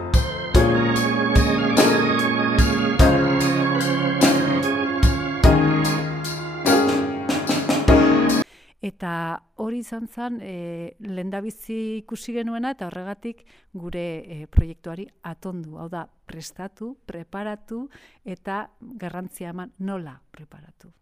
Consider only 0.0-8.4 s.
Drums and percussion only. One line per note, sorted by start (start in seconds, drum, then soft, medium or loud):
0.14 kick medium
0.14 closed hi-hat soft
0.14 tambourine soft
0.55 kick medium
0.55 closed hi-hat medium
0.96 closed hi-hat soft
0.96 tambourine medium
1.35 kick medium
1.35 closed hi-hat soft
1.35 tambourine soft
1.77 snare loud
1.77 closed hi-hat medium
1.77 tambourine medium
2.19 closed hi-hat soft
2.59 kick medium
2.59 closed hi-hat soft
2.59 tambourine medium
2.99 kick medium
2.99 closed hi-hat medium
3.40 closed hi-hat soft
3.40 tambourine medium
3.81 closed hi-hat soft
3.81 tambourine soft
4.21 snare loud
4.21 closed hi-hat medium
4.21 tambourine medium
4.63 closed hi-hat soft
5.03 kick medium
5.03 closed hi-hat soft
5.03 tambourine soft
5.44 kick loud
5.44 closed hi-hat medium
5.85 closed hi-hat medium
5.85 tambourine medium
6.24 closed hi-hat soft
6.24 tambourine soft
6.66 snare medium
6.66 tambourine medium
6.88 snare medium
7.29 snare medium
7.47 snare medium
7.47 tambourine soft
7.69 snare medium
7.88 kick medium
7.88 crash medium
8.29 closed hi-hat medium
8.29 tambourine medium